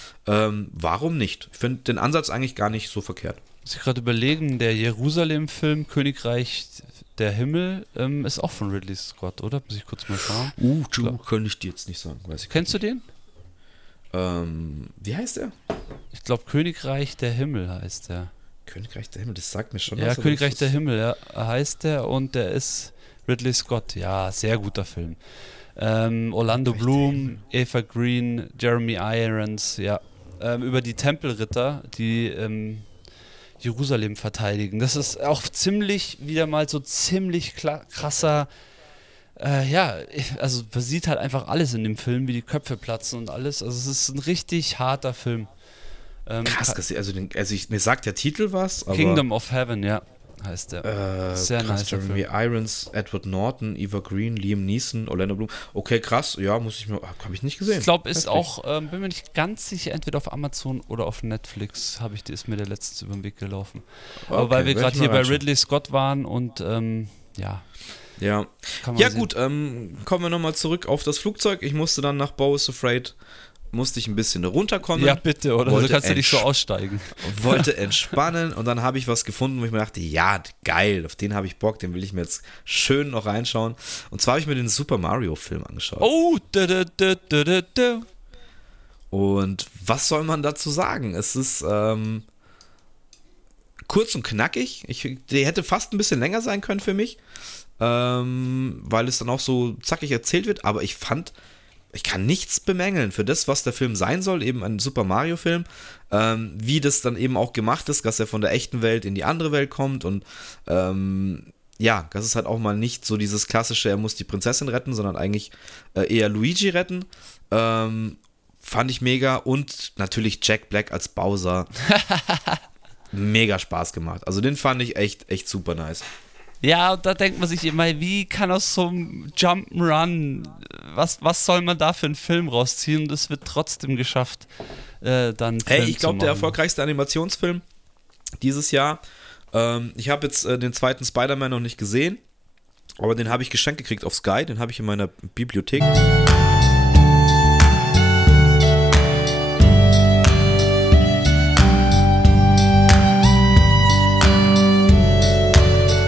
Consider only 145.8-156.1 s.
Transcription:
145.80 145.92 D2 loud
145.80 146.95 D3 medium
145.80 149.55 D3 medium
145.80 146.27 F#3 medium
145.80 149.55 A3 medium
145.80 149.55 C4 medium
145.80 145.96 D4 medium
145.80 149.55 F#4 medium
145.80 146.95 A4 medium
145.80 145.98 E5 loud
145.95 146.26 A1 medium
145.95 147.28 D4 medium
145.95 146.29 F#5 loud
145.95 tambourine medium
146.28 146.59 F#1 loud
146.28 147.60 F#3 medium
146.28 146.91 A5 loud
146.28 kick loud
146.28 clap loud
146.61 146.92 C2 medium
146.61 tambourine medium
146.95 147.40 D2 loud
146.95 148.28 D3 medium
146.95 147.93 A4 medium
146.95 147.98 A5 loud
146.95 kick loud
147.28 148.61 D4 medium
147.28 tambourine medium
147.44 147.75 D2 medium
147.61 148.93 F#3 medium
147.61 kick loud
147.61 clap loud
147.94 148.25 F#2 medium
147.94 149.60 A4 medium
147.94 148.64 F#5 loud
147.94 tambourine medium
148.27 149.56 D2 loud
148.27 151.78 D3 medium
148.27 kick loud
148.60 149.93 D4 medium
148.60 148.97 E5 loud
148.60 tambourine medium
148.94 149.67 F#3 medium
148.94 149.61 D5 medium
148.94 kick loud
148.94 clap loud
149.27 tambourine medium
149.59 150.22 G1 loud
149.59 150.93 G2 medium
149.59 154.85 G3 medium
149.59 154.85 B3 medium
149.59 154.85 D4 medium
149.59 150.58 G4 medium
149.59 150.30 E5 loud
149.59 kick loud
149.93 151.26 D4 medium
149.93 tambourine medium
150.25 151.22 G1 loud
150.25 151.59 G3 medium
150.25 150.96 D5 medium
150.25 kick loud
150.25 clap loud
150.59 152.24 G4 medium
150.59 tambourine medium
150.92 151.27 E5 medium
150.92 kick loud
151.25 151.56 D2 medium
151.25 152.59 D4 medium
151.25 151.61 F#5 medium
151.25 tambourine medium
151.58 151.89 B1 medium
151.58 152.90 G3 medium
151.58 152.25 G5 loud
151.58 kick loud
151.58 clap loud
151.92 152.22 F#1 medium
151.92 tambourine medium
152.25 152.70 G1 loud
152.25 153.56 G2 medium
152.25 153.23 G4 medium
152.25 153.27 G5 loud
152.25 kick loud
152.57 153.89 D4 medium
152.57 tambourine medium
152.74 153.04 G1 medium
152.90 154.22 G3 medium
152.90 kick loud
152.90 clap loud
153.23 153.54 B1 medium
153.23 154.89 G4 medium
153.23 154.26 B5 loud
153.23 tambourine medium
153.56 154.85 G1 loud
153.56 154.96 G2 medium
153.56 kick loud
153.89 155.21 D4 medium
153.89 tambourine medium
154.22 154.88 G3 medium
154.22 154.93 D5 medium
154.22 kick loud
154.22 clap loud
154.56 tambourine medium
154.89 155.51 F#1 loud
154.89 156.08 F#3 medium
154.89 156.08 A3 medium
154.89 156.08 D4 medium
154.89 155.87 A4 medium
154.89 155.60 E5 loud
154.89 kick loud
155.22 156.08 F#4 medium
155.22 tambourine medium
155.54 156.08 F#1 loud
155.54 156.08 D4 medium
155.54 kick loud
155.54 clap loud
155.59 155.92 D5 medium
155.88 156.08 A4 medium
155.88 156.08 F#5 loud
155.88 tambourine medium

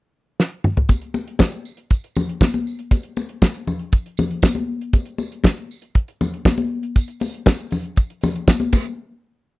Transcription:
0.40 snare medium
0.64 mid tom medium
0.77 floor tom medium
0.89 kick medium
0.89 closed hi-hat medium
0.89 tambourine soft
0.89 muted conga soft
1.01 closed hi-hat soft
1.14 tambourine soft
1.14 muted conga medium
1.28 closed hi-hat soft
1.39 kick loud
1.39 snare loud
1.39 tambourine medium
1.39 high conga medium
1.52 closed hi-hat soft
1.65 tambourine medium
1.77 closed hi-hat soft
1.90 kick medium
1.90 closed hi-hat medium
1.90 tambourine soft
2.04 closed hi-hat soft
2.16 tambourine medium
2.16 muted conga soft
2.16 low conga medium
2.29 closed hi-hat soft
2.41 kick loud
2.41 snare loud
2.41 tambourine medium
2.41 high conga medium
2.53 closed hi-hat soft
2.53 high conga medium
2.67 tambourine soft
2.79 closed hi-hat soft
2.91 kick loud
2.91 closed hi-hat medium
2.91 tambourine soft
2.91 muted conga soft
3.03 closed hi-hat soft
3.17 tambourine soft
3.17 muted conga soft
3.29 closed hi-hat soft
3.42 kick medium
3.42 snare loud
3.42 tambourine medium
3.42 high conga medium
3.54 closed hi-hat soft
3.67 tambourine soft
3.67 low conga medium
3.79 closed hi-hat soft
3.92 kick medium
3.92 closed hi-hat soft
3.92 tambourine soft
4.06 closed hi-hat soft
4.17 tambourine medium
4.17 muted conga soft
4.17 low conga medium
4.31 closed hi-hat soft
4.42 kick loud
4.42 snare loud
4.42 tambourine medium
4.42 high conga medium
4.55 closed hi-hat soft
4.55 high conga medium
4.81 closed hi-hat soft
4.93 kick loud
4.93 closed hi-hat medium
4.93 tambourine soft
4.93 muted conga soft
5.05 closed hi-hat soft
5.18 tambourine soft
5.18 muted conga soft
5.32 closed hi-hat soft
5.44 kick medium
5.44 snare loud
5.44 tambourine medium
5.44 high conga medium
5.57 closed hi-hat soft
5.71 tambourine soft
5.82 closed hi-hat soft
5.95 kick medium
5.95 closed hi-hat medium
6.08 closed hi-hat soft
6.21 tambourine soft
6.21 muted conga soft
6.21 low conga medium
6.34 closed hi-hat soft
6.45 kick loud
6.45 snare loud
6.45 tambourine loud
6.45 high conga medium
6.57 closed hi-hat soft
6.57 high conga medium
6.83 closed hi-hat soft
6.96 kick medium
6.96 closed hi-hat medium
6.96 tambourine medium
7.08 closed hi-hat soft
7.20 open hi-hat medium
7.20 tambourine soft
7.20 muted conga medium
7.34 closed hi-hat soft
7.46 kick loud
7.46 snare loud
7.46 tambourine medium
7.46 high conga medium
7.58 closed hi-hat soft
7.71 open hi-hat medium
7.71 tambourine soft
7.71 low conga medium
7.83 closed hi-hat soft
7.96 kick medium
7.96 closed hi-hat medium
7.96 tambourine soft
8.10 closed hi-hat soft
8.21 open hi-hat soft
8.21 tambourine medium
8.21 muted conga soft
8.21 low conga medium
8.36 closed hi-hat soft
8.48 kick loud
8.48 snare loud
8.48 tambourine medium
8.48 high conga medium
8.60 closed hi-hat medium
8.60 high conga medium
8.72 kick loud
8.72 crash medium
8.72 tambourine medium
8.72 muted conga medium

